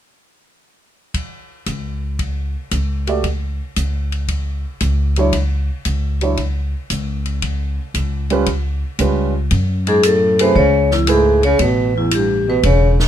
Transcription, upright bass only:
1.66 2.54 C#2 medium
2.71 3.59 C#2 medium
3.77 4.64 C#2 medium
4.81 5.69 C#2 medium
5.85 6.73 C#2 medium
6.90 7.78 C#2 medium
7.94 8.82 C#2 medium
8.99 9.47 C#2 medium
9.51 10.52 F#2 medium
10.56 11.56 C#2 medium
11.59 12.60 A1 medium
12.63 13.07 E1 medium

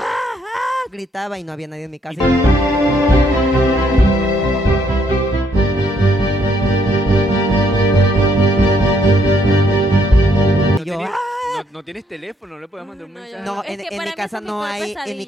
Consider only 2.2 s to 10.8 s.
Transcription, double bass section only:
2.23 2.31 F1 soft
2.44 2.52 C2 medium
2.88 2.96 C2 soft
3.10 3.18 C2 soft
3.31 3.39 C2 soft
3.53 3.61 C2 soft
3.76 3.84 C2 soft
3.98 4.06 C2 soft
4.43 4.51 C2 soft
4.65 4.73 C2 soft
4.88 4.96 C2 soft
5.10 5.18 C2 soft
5.32 5.40 C2 soft
5.54 5.62 G1 soft
5.76 5.84 G1 soft
5.98 6.06 G1 soft
6.20 6.28 G1 soft
6.41 6.49 G1 soft
6.63 6.71 G1 soft
6.86 6.94 G1 soft
7.07 7.15 G1 medium
7.29 7.37 G1 soft
7.51 7.59 G1 medium
7.73 7.81 G1 soft
7.94 8.02 G1 medium
8.16 8.24 G1 soft
8.37 8.45 G1 medium
8.58 8.66 G1 medium
8.81 8.89 G1 medium
9.03 9.11 G1 medium
9.24 9.32 G1 soft
9.46 9.54 G1 soft
9.68 9.76 G1 soft
9.90 9.98 G1 soft
10.12 10.20 G1 soft
10.34 10.42 G1 soft
10.57 10.65 G1 soft

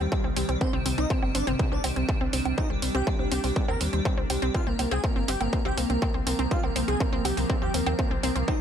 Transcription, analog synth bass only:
0.24 0.32 C2 medium
0.36 0.44 C2 loud
0.49 0.56 C2 medium
0.73 0.81 C2 medium
0.86 0.93 C2 loud
0.98 1.06 C2 medium
1.22 1.30 G1 medium
1.35 1.43 G1 loud
1.47 1.55 G1 medium
1.72 1.79 C2 medium
1.84 1.92 C2 loud
1.96 2.04 C2 medium
2.21 2.29 C2 medium
2.33 2.41 C2 loud
2.46 2.53 C2 medium
2.70 2.78 C2 medium
2.82 2.90 C2 loud
2.95 3.02 C2 medium
3.19 3.27 C2 medium
3.32 3.39 C2 loud
3.44 3.52 C2 medium
3.68 3.76 D#2 medium
3.81 3.88 D#2 loud
3.93 4.01 D#2 medium
4.18 4.25 C2 medium
4.30 4.38 C2 loud
4.42 4.50 C2 medium
4.67 4.75 C2 medium
4.79 4.87 C2 loud
4.91 4.99 C2 medium
5.16 5.24 G1 medium
5.28 5.36 G1 loud
5.41 5.48 G1 medium
5.65 5.73 C2 medium
5.77 5.85 C2 loud
5.90 5.97 C2 loud
6.14 6.22 C2 medium
6.27 6.34 C2 loud
6.39 6.47 C2 medium
6.63 6.71 C2 medium
6.76 6.84 C2 loud
6.88 6.96 C2 medium
7.13 7.20 C2 medium
7.25 7.33 C2 loud
7.37 7.45 C2 medium
7.62 7.70 D#2 medium
7.74 7.82 D#2 loud
7.86 7.94 D#2 medium
8.11 8.19 C2 medium
8.23 8.31 C2 loud
8.36 8.43 C2 medium

